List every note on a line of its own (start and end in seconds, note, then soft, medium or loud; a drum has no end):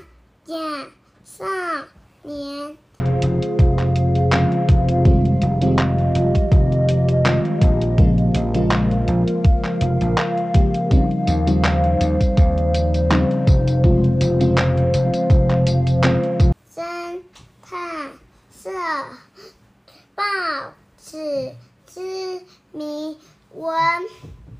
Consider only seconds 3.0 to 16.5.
3.00 3.16 F1 loud
3.00 4.32 C#3 medium
3.00 4.32 F3 medium
3.00 4.32 G#3 medium
3.00 4.33 C4 medium
3.00 4.33 F4 loud
3.00 5.02 G#4 medium
3.00 5.02 C5 medium
3.00 7.94 F5 loud
3.06 closed hi-hat soft
3.22 3.37 F1 medium
3.22 closed hi-hat loud
3.42 closed hi-hat medium
3.59 4.44 F1 loud
3.59 kick loud
3.59 closed hi-hat medium
3.79 clap soft
3.79 closed hi-hat soft
3.96 closed hi-hat medium
4.15 closed hi-hat medium
4.32 5.01 C#3 medium
4.32 5.01 F3 medium
4.32 5.02 G#3 medium
4.32 5.02 C4 medium
4.32 5.02 F4 loud
4.32 clap loud
4.32 closed hi-hat medium
4.52 closed hi-hat soft
4.69 5.35 F1 medium
4.69 kick loud
4.69 closed hi-hat medium
4.89 closed hi-hat medium
5.05 5.57 D#3 medium
5.05 10.87 F3 medium
5.05 5.57 G3 medium
5.05 5.57 G#3 medium
5.05 5.58 C4 medium
5.05 5.58 F4 loud
5.05 7.96 G4 medium
5.05 7.96 D#5 medium
5.05 kick loud
5.05 closed hi-hat medium
5.25 closed hi-hat soft
5.42 6.09 F1 loud
5.42 closed hi-hat loud
5.61 5.75 D#3 medium
5.61 5.75 G3 medium
5.61 5.75 G#3 medium
5.61 5.75 C4 medium
5.61 5.76 F4 loud
5.61 closed hi-hat medium
5.79 clap loud
5.79 closed hi-hat medium
5.98 closed hi-hat soft
6.15 6.30 F1 loud
6.15 closed hi-hat medium
6.35 kick medium
6.35 closed hi-hat medium
6.52 7.37 F1 loud
6.52 kick loud
6.52 closed hi-hat medium
6.72 closed hi-hat soft
6.89 closed hi-hat medium
7.09 closed hi-hat medium
7.24 7.94 D#3 medium
7.24 7.94 G3 medium
7.24 7.94 G#3 medium
7.24 7.94 C4 medium
7.24 7.95 F4 loud
7.24 clap loud
7.24 closed hi-hat medium
7.45 closed hi-hat soft
7.61 8.28 A#1 medium
7.61 kick loud
7.61 closed hi-hat medium
7.82 closed hi-hat soft
7.98 8.50 C#3 medium
7.98 8.50 F3 medium
7.98 8.50 G#3 medium
7.98 8.50 A#3 medium
7.98 8.51 F4 loud
7.98 10.88 A#4 medium
7.98 13.80 F5 loud
7.98 kick loud
7.98 closed hi-hat medium
8.18 closed hi-hat soft
8.35 9.01 A#1 loud
8.35 closed hi-hat loud
8.54 8.68 C#3 medium
8.54 8.68 F3 medium
8.54 8.68 G#3 medium
8.54 8.68 A#3 medium
8.54 8.69 F4 loud
8.54 closed hi-hat medium
8.71 clap loud
8.71 closed hi-hat medium
8.91 closed hi-hat soft
9.08 9.23 A#1 medium
9.08 closed hi-hat medium
9.28 closed hi-hat soft
9.45 kick loud
9.45 closed hi-hat medium
9.64 clap soft
9.64 closed hi-hat soft
9.81 9.96 F1 medium
9.81 closed hi-hat medium
10.01 10.14 A#1 medium
10.01 closed hi-hat medium
10.18 clap loud
10.18 closed hi-hat medium
10.38 closed hi-hat soft
10.54 10.87 C#3 medium
10.54 10.87 F3 medium
10.54 10.87 G#3 medium
10.54 10.87 A#3 medium
10.54 10.87 G4 medium
10.54 kick loud
10.54 closed hi-hat medium
10.74 closed hi-hat soft
10.91 11.43 C#3 medium
10.91 11.43 F3 medium
10.91 13.81 G3 medium
10.91 11.43 G3 medium
10.91 11.43 C4 medium
10.91 11.43 D#4 loud
10.91 16.53 C5 medium
10.91 kick loud
10.91 closed hi-hat soft
10.91 tambourine soft
11.11 closed hi-hat soft
11.27 11.94 D#2 loud
11.27 closed hi-hat medium
11.27 tambourine medium
11.46 11.60 C#3 medium
11.46 11.60 F3 medium
11.46 11.61 G3 medium
11.46 11.61 C4 medium
11.46 11.61 D#4 loud
11.46 closed hi-hat medium
11.46 tambourine soft
11.64 clap loud
11.64 closed hi-hat soft
11.64 tambourine soft
11.84 closed hi-hat soft
12.01 12.15 D#2 medium
12.01 closed hi-hat medium
12.01 tambourine medium
12.21 kick medium
12.21 closed hi-hat medium
12.21 tambourine soft
12.37 13.22 D#2 loud
12.37 kick loud
12.37 closed hi-hat soft
12.37 tambourine soft
12.58 closed hi-hat soft
12.74 closed hi-hat medium
12.74 tambourine medium
12.94 closed hi-hat soft
12.94 tambourine soft
13.10 13.79 C#3 medium
13.10 13.79 F3 medium
13.10 13.79 G3 medium
13.10 13.80 C4 medium
13.10 13.80 D#4 loud
13.10 clap loud
13.10 closed hi-hat medium
13.10 tambourine soft
13.31 closed hi-hat soft
13.47 14.13 F1 medium
13.47 kick loud
13.47 closed hi-hat medium
13.47 tambourine medium
13.67 closed hi-hat soft
13.67 tambourine soft
13.83 14.35 C#3 medium
13.83 14.35 F3 medium
13.83 16.53 F3 medium
13.83 14.36 G#3 medium
13.83 14.36 C4 medium
13.83 14.36 F4 loud
13.83 16.53 F5 loud
13.83 kick loud
13.83 closed hi-hat soft
13.83 tambourine soft
14.04 closed hi-hat soft
14.20 14.87 F1 loud
14.20 closed hi-hat medium
14.20 tambourine medium
14.39 14.53 C#3 medium
14.39 14.53 F3 medium
14.39 14.53 G#3 medium
14.39 14.53 C4 medium
14.39 14.54 F4 loud
14.39 closed hi-hat soft
14.39 tambourine soft
14.57 clap loud
14.57 closed hi-hat soft
14.57 tambourine soft
14.77 closed hi-hat soft
14.93 15.08 F1 medium
14.93 closed hi-hat medium
14.93 tambourine medium
15.13 closed hi-hat soft
15.13 tambourine soft
15.30 16.15 F1 loud
15.30 kick loud
15.30 closed hi-hat soft
15.30 tambourine soft
15.50 clap soft
15.50 closed hi-hat soft
15.67 closed hi-hat medium
15.67 tambourine medium
15.87 closed hi-hat soft
15.87 tambourine soft
16.02 16.53 C#3 medium
16.02 16.53 F3 medium
16.02 16.53 G#3 medium
16.02 16.53 C4 medium
16.02 16.53 F4 loud
16.02 clap loud
16.02 closed hi-hat medium
16.02 tambourine soft
16.23 closed hi-hat soft
16.39 16.53 F1 medium
16.39 kick loud
16.39 closed hi-hat medium
16.39 tambourine medium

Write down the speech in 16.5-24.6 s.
侦探社报纸之谜文，